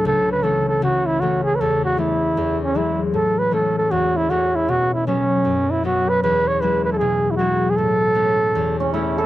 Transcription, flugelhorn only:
X:1
M:4/4
L:1/16
Q:"Swing" 1/4=156
K:A
V:1 name="Flugelhorn"
A2 B2 A2 A2 F2 E2 F2 G3/2 B/2 | A2 F2 E6 C2 E2 z2 | A2 B2 A2 A2 F2 E2 F2 E2 | F2 E2 C6 E2 F2 B2 |
B2 c2 B2 B A G3 E F3 G | A8- A2 C2 E2 A2 |]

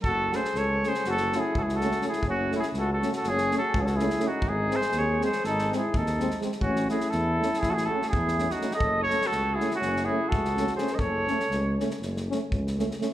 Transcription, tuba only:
X:1
M:9/8
L:1/8
Q:3/8=82
K:none
V:1 name="Tuba" clef=bass
^F,,,2 ^C,,2 F,,,2 C,,3 | ^F,,,2 ^C,,2 F,,,2 C,,3 | ^G,,,2 ^D,,2 G,,,2 D,,3 | A,,,2 E,,2 A,,,2 E,,3 |
^F,,,2 ^C,,2 F,,,2 C,,3 | ^F,,,2 ^C,,2 F,,,2 C,,3 |]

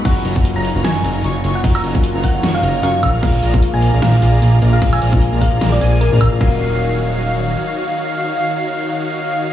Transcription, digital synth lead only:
X:1
M:4/4
L:1/16
Q:"Swing 16ths" 1/4=151
K:Ebm
V:1 name="Digital synth lead"
b z b2 z b2 b d' z b2 d' z d'2 | b z b2 z b2 b d' z b2 d' z b2 | b z b2 z b2 b b z b2 b z b2 | b z b2 z b2 b b z a3 b b b |
f16- | f16 |]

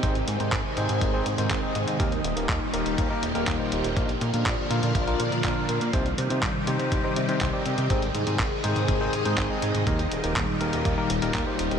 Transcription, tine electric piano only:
X:1
M:4/4
L:1/16
Q:1/4=122
K:Ablyd
V:1 name="Tine electric piano"
[CEAc] z2 [CEAc] z2 [CEAc]3 [CEAc] z [CEAc]2 [CEAe]3 | [B,EGB] z2 [B,EGB] z2 [B,EGB]3 [B,EGB] z [B,EGB]2 [B,EGc]3 | [B,DFB] z2 [B,DFB] z2 [B,DFB]3 [B,DFB] z2 [B,DFB]4 | [CEGc] z2 [CEGc] z2 [CEGc]3 [CEGc] z [CEGc]2 [CEGd]3 |
[CEAc] z2 [CEAc] z2 [CEAc]3 [CEAc] z [CEAc]2 [CEAe]3 | [B,EGB] z2 [B,EGB] z2 [B,EGB]3 [B,EGB] z [B,EGB]2 [B,EGc]3 |]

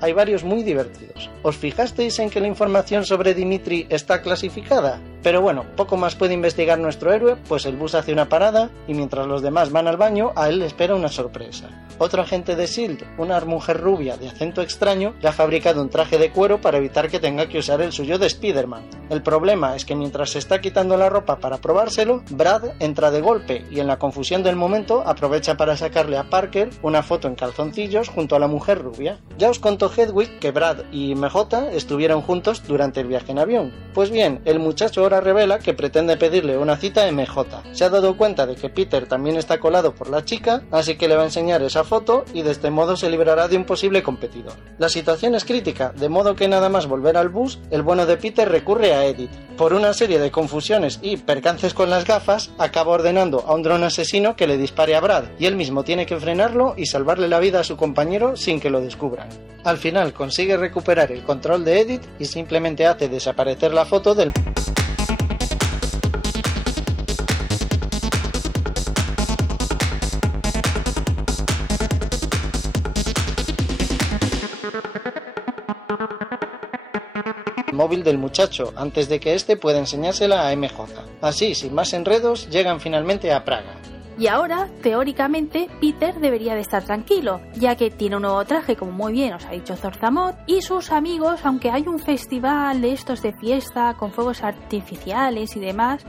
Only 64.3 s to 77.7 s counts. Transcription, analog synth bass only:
X:1
M:4/4
L:1/16
Q:1/4=143
K:G#phr
V:1 name="Analog synth bass" clef=bass
z G,,, G,,, G,,, z G,,, G,,, G,,, z G,,, F,,, G,,, z G,,, G,,, G,,, | z G,,, G,,, G,,, z G,,, G,,, G,,, z G,,, G,,, G,,, z G,,, G,, G,,, | z G,,, G,,, G,,, z G,,, G,,, G,,, z G,,, F,,, G,,, z G,,, G,,, G,,, | z G,,, G,,, G,,, z G,,, G,,, G,,, z G,,, F,,, G,,, z G,,, G,,, G,,, |
z G,,, G,,, G,,, z G,,, G,,, G,,, z G,,, F,,, G,,, z G,,, G,,, G,,, | z G,,, G,,, G,,, z G,,, G,,, G,,, z G,,, G,,, G,,, z G,,, G,, G,,, | z16 | z16 |]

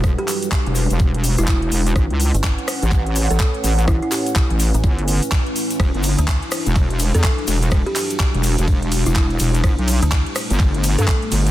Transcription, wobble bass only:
X:1
M:4/4
L:1/16
Q:"Swing 16ths" 1/4=125
K:Edor
V:1 name="Wobble bass" clef=bass
E,,, z4 E,,,2 E,,,4 E,,,3 E,,,2 | A,,, C,,2 z4 A,,,4 A,,, z2 A,,,2 | A,,, z4 A,,,2 z G,,,3 z4 z | E,,, G,,,2 z4 E,,,4 E,, z2 E,,,2 |
E,,, z4 E,,,2 E,,,4 E,,,3 E,,,2 | G,,, B,,,2 z4 G,,,4 G,, z2 G,,,2 |]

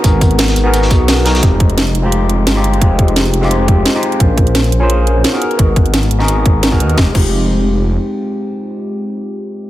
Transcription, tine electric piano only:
X:1
M:4/4
L:1/16
Q:"Swing 16ths" 1/4=173
K:Fm
V:1 name="Tine electric piano"
[_CE_GAB]6- [CEGAB] [CEGAB]6 z [CEGAB]2 | [A,CEG]6- [A,CEG] [A,CEFG]6 [A,CEFG]3 | [A,CEFG]6- [A,CEFG] [A,CEFG]6 [A,CEFG]3 | [DFABc]6- [DFABc] [DFABc]6 [=B,E_GA_B]3 |
[_CE_GAB]6- [CEGAB] [CEGAB]6 [CEGAB]3 | [A,CEFG] z [A,CEFG]12- [A,CEFG]2- | [A,CEFG]16 |]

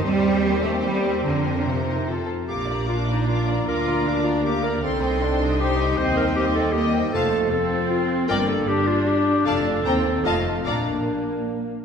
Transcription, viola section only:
X:1
M:3/4
L:1/8
Q:1/4=154
K:Bb
V:1 name="Viola section"
C6- | C4- C z | B,2 D4 | F2 D2 B,2 |
C2 D2 E2 | C2 C2 B,2 | A,2 C4 | B,2 D4 |
D2 C2 A,2 | B,4- B, z |]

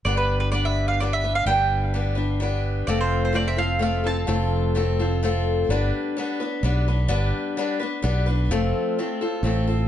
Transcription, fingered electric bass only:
X:1
M:3/4
L:1/8
Q:1/4=128
K:Gmix
V:1 name="Fingered electric bass" clef=bass
G,,,6 | G,,,6 | F,,,6 | F,,,6 |
G,,, z3 B,,,2 | G,,, z3 B,,,2 | F,,, z3 A,,,2 |]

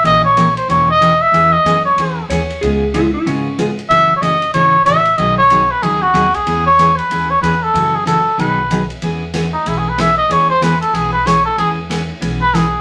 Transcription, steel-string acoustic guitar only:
X:1
M:4/4
L:1/8
Q:"Swing" 1/4=187
K:E
V:1 name="Steel-string acoustic guitar"
[E,^A,C=G^A] z [E,A,CGA] z [E,A,CGA] z [E,A,CGA] z | [E,B,CG] z [E,B,CG] z [E,B,CG] z [E,B,CG] z | [C,G,B,^EG] z [C,G,B,EG] z [C,G,B,EG] z [C,G,B,EG] z | [C,E,A,CF] z [C,E,A,CF] z [C,E,A,CF] z [C,E,A,CF] z |
[B,,D,F,B,DG] z [B,,D,F,B,DG] z [B,,D,F,B,DG] z [B,,D,F,B,DG] z | [E,B,CG] z [E,B,CG] z [E,B,CG] z [E,B,CG] z | [C,E,A,CF] z [C,E,A,CF] z [B,,D,F,B,DG] z [B,,D,F,B,DG] z | [E,B,CG] z [E,B,CG] z [E,B,CG] z [E,B,CG] z |
[E,B,CG] z [E,B,CG] z [E,B,CG] z [E,B,CG] z | [E,B,CG] z [E,B,CG] z [E,B,CG] z [E,B,CG] z |]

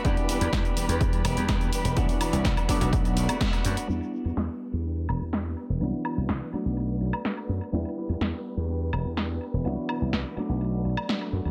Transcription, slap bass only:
X:1
M:4/4
L:1/16
Q:1/4=125
K:Em
V:1 name="Slap bass" clef=bass
E,, z2 E,, E,, z2 E,,3 E,,, E,,3 z E,,, | C,, z2 C,, C,, z2 B,,,3 B,,, z3 F,, z | E,, z2 E,, E,, z2 E,,3 E,,, E,,3 z E,,, | C,, z2 C,, C,, z2 B,,,3 B,,, z3 F,, z |
E,, z2 E,, E,, z2 E,,3 E,,, E,,3 z E,,, | C,, z2 C,, C,, z2 B,,,3 B,,, z3 F,, D,, |]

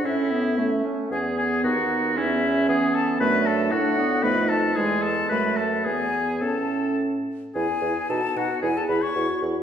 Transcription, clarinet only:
X:1
M:2/4
L:1/8
Q:1/4=113
K:A
V:1 name="Clarinet"
C B, A, C | B,2 ^D2 | C2 B,2 | A,2 D B, |
A,2 G,2 | A,2 B, z | C3 z | [K:E] E E D D |
E E E E |]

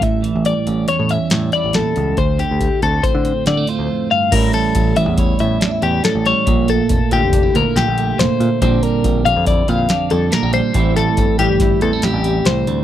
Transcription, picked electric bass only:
X:1
M:5/4
L:1/16
Q:1/4=140
K:Aphr
V:1 name="Picked electric bass" clef=bass
A,,,3 A,,,2 z A,,,2 z A,,2 z A,,2 z A,,,2 z ^C,,2 | D,,3 D,,2 z D,,2 z D,2 z D,2 z D,, z4 | A,,,2 z2 A,,,2 A,,, E,,3 A,,2 z2 E,,2 z A,,,2 z | B,,,4 F,,, z B,, F,,,3 D,, z B,,, B,,,3 F,,, z B,, z |
B,,,2 z2 B,,,2 B,,, F,,3 B,,2 z2 F,,2 z B,,,2 z | A,,,4 G,,, z A,, G,,,3 E,, z A,,, A,,,3 C,,2 D,,2 |]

